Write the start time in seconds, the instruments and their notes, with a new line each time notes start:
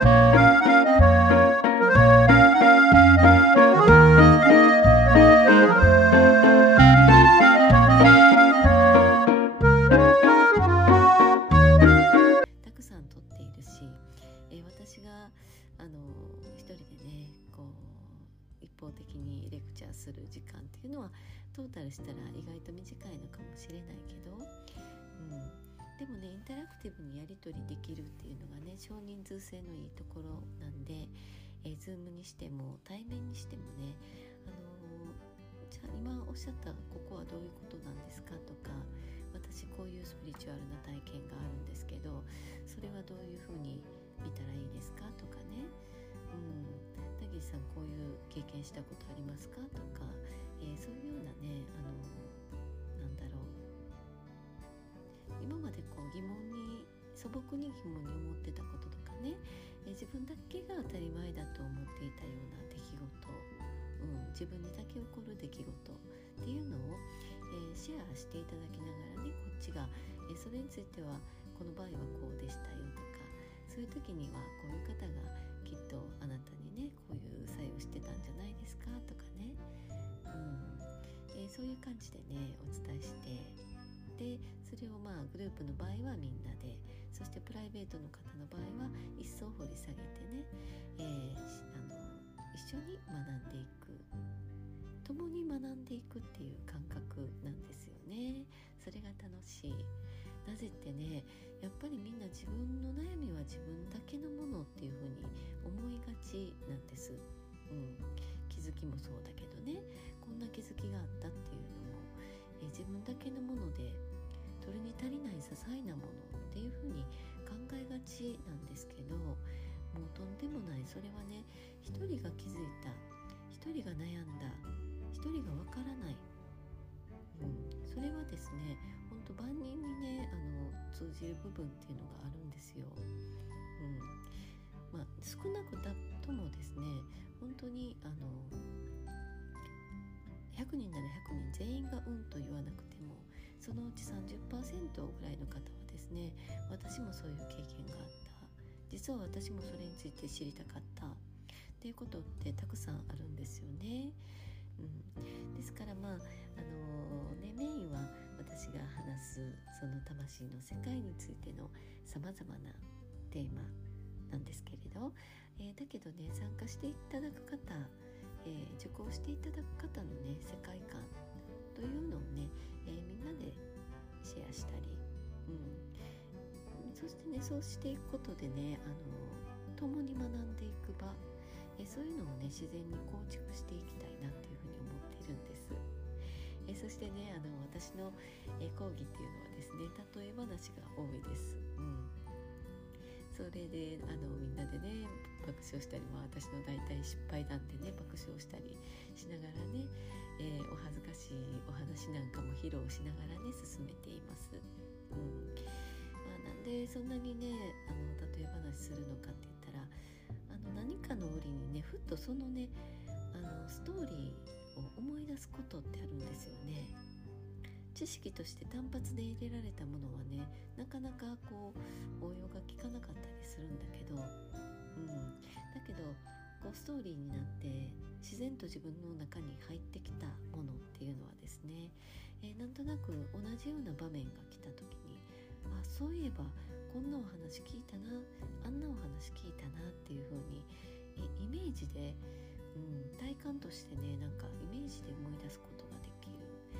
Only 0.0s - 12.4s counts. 0.02 upright bass A#1, clarinet A#3, accordion C#5
0.33 hollow-body jazz guitar A#3 C#4 F4 A#4, accordion F5
0.38 clarinet C#4
0.61 clarinet D#4, accordion F#5
0.65 hollow-body jazz guitar A#3 C#4 F4 A#4, clarinet C#4, accordion F5
0.85 clarinet C4, accordion D#5
0.98 upright bass F2, clarinet A#3, accordion C#5
1.30 hollow-body jazz guitar A#3 C#4 F4 A#4
1.64 hollow-body jazz guitar A#3 C#4 F4 A#4
1.80 clarinet F#3, accordion A#4
1.88 clarinet G#3, accordion C5
1.95 upright bass A#1, clarinet A#3, accordion C#5
2.27 hollow-body jazz guitar A#3 C#4 F4 A#4, clarinet C#4, accordion F5
2.53 clarinet D#4, accordion F#5
2.60 hollow-body jazz guitar A#3 C#4 F4 A#4, clarinet C#4, accordion F5
2.92 upright bass F2, clarinet C#4, accordion F5
3.17 clarinet C4, accordion D#5
3.23 hollow-body jazz guitar A#3 C#4 F4 A#4, clarinet C#4, accordion F5
3.55 hollow-body jazz guitar A#3 C#4 F4 A#4, clarinet A#3, accordion C#5
3.71 clarinet D#3, accordion F#4
3.79 clarinet F3, accordion G#4
3.87 upright bass D#2, clarinet D#3, accordion A#4
4.18 hollow-body jazz guitar A#3 D#4 G#4 A#4, clarinet A#3, accordion D#5
4.41 clarinet C#4, accordion D#5 F5
4.47 hollow-body jazz guitar A#3 D#4, clarinet C#4, accordion D#5
4.51 clarinet A#3, hollow-body jazz guitar G#4 A#4
4.81 upright bass A#1, clarinet A#3, accordion D#5
5.06 clarinet A#3, accordion C#5
5.14 hollow-body jazz guitar A#3 D#4 G#4 A#4, accordion D#5
5.18 clarinet A#3
5.46 clarinet G#3, hollow-body jazz guitar A#3 D#4 G#4 A#4, accordion C5
5.62 accordion G#4
5.67 clarinet F3, accordion A#4
5.74 clarinet F#3, accordion C5
5.82 upright bass F2, clarinet A3
6.13 hollow-body jazz guitar A3 C4 F4 A4
6.43 hollow-body jazz guitar A3 C4 F4 A4
6.76 upright bass C2, clarinet C4, accordion F5
6.92 clarinet C#4, accordion F5
7.08 hollow-body jazz guitar A3 C4 F4 A4, clarinet F4, accordion A5
7.23 clarinet F4, accordion A5
7.39 hollow-body jazz guitar A3 C4 F4 A4, clarinet C4, accordion F5
7.55 clarinet C4, accordion D#5
7.70 upright bass A#1, clarinet A#3, accordion C#5
7.87 clarinet C4, accordion D#5
8.00 hollow-body jazz guitar A#3 C#4 F4 A#4, clarinet C#4
8.04 accordion F5
8.31 hollow-body jazz guitar A#3 C#4 F4 A#4
8.36 clarinet C#4, accordion F5
8.50 clarinet C4, accordion D#5
8.64 upright bass F2, accordion C#5
8.69 clarinet A#3
8.94 hollow-body jazz guitar A#3 C#4 F4 A#4
9.27 hollow-body jazz guitar A#3 C#4 F4 A#4
9.61 upright bass C#2, accordion A#4
9.90 hollow-body jazz guitar C#4 D#4 F4 G#4, accordion C5
9.97 accordion C#5
10.23 hollow-body jazz guitar C#4 D#4 F4 G#4, accordion A#4
10.51 accordion G#4
10.56 upright bass F#2, accordion F#4
10.66 accordion F4
10.88 hollow-body jazz guitar A#3 C#4 F#4 A#4, accordion F#4
11.20 hollow-body jazz guitar A#3 C#4 F#4 A#4
11.51 upright bass D#2, accordion C#5
11.79 hollow-body jazz guitar C#4 D#4 F#4, accordion D#5
11.83 hollow-body jazz guitar A#4, accordion F5
12.13 hollow-body jazz guitar C#4 D#4 F#4 A#4, accordion C#5
12.41 accordion C5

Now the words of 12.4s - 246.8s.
たくさん取っているし、えー、私があの一人でねこう一方的にレクチャーする時間っていうのはトータルしたら意外と短いのかもしれないけど、うん、でもねインタラクティブにやり取りできるっていうのがね少人数制のいいところなんで、えー、Zoom にしても対面にしてもね あのゃ今おっしゃったここはどういうことなんですか？とか私こういうスピリチュアルな体験があるんですけどそれはどういうふうに見たらいいですか？とかね。うん田岸さんこういう経験したことありますか？とか、えー、そういうようなねあのなんだろう。今までこう疑問に素朴に疑問に思ってたこととかね、えー、自分だけが当たり前だと思っていたような出来事うん、自分にだけ起こる出来事っていうのを、えー、シェアしていただきながらねこっちが、えー、それについてはこの場合はこうでしたよとかそういう時にはこういう方がきっとあなたにねこういう作用してたんじゃないですかとかね、うん。えー、そういう感じでねお伝えしてでそれをまあグループの場合はみんなでそしてプライベートの方の場合は一層掘り下げてね、えー、あの一緒に学んでいく。共に学んでいくっていう感覚なんですよね。それが楽しい。なぜってねやっぱりみんな自分の悩みは自分だけのものっていうふうに思いがちなんです、うん、気づきもそうだけどね。こんな気づきがあったっていうのもえ自分だけのものでそれに足りない些細なものっていうふうに考えがちなんですけどもうとんでもない。それはね一人が気づいた。一人が悩んだ。一人がわからない、うん、それはですねほんと万人にねあの通じる部分っていうのがあるんですよ。うん。まあ、少なくともですね本当にあの 100人なら100人全員が「うん」と言わなくても そのうち30%ぐらいの方はですね 私もそういう経験があった。実は私もそれについて知りたかった。っていうことってたくさんあるんですよね。うん、ですからまああのー、ねメインは私が話すその魂の世界についてのさまざまなテーマなんですけれど、えー、だけどね参加していただく方、えー、受講していただく方のね世界観というのをね、えみんなでシェアしたり、うん、そしてねそうしていくことでねあの共に学んでいく場えそういうのをね自然に構築していきたいなっていうふうに思っているんです。えそしてねあの私の、え講義っていうのはですね例え話が多いです。うんそれであのみんなでね爆笑したり、まあ、私の大体失敗談でね爆笑したりしながらね、えー、お恥ずかしいお話なんかも披露しながらね進めています。うんまあ、なんでそんなにねあの例え話するのかって言ったらあの何かの折にねふっとそのねあのストーリーを思い出すことってあるんですよね。知識として単発で入れられたものはねなかなかこう応用が効かなかったりするんだけど、うん、だけどこうストーリーになって自然と自分の中に入ってきたものっていうのはですね、えー、なんとなく同じような場面が来た時にあそういえばこんなお話聞いたなあんなお話聞いたなっていう風にイメージで、うん、体感としてねなんかイメージで思い出すことができる、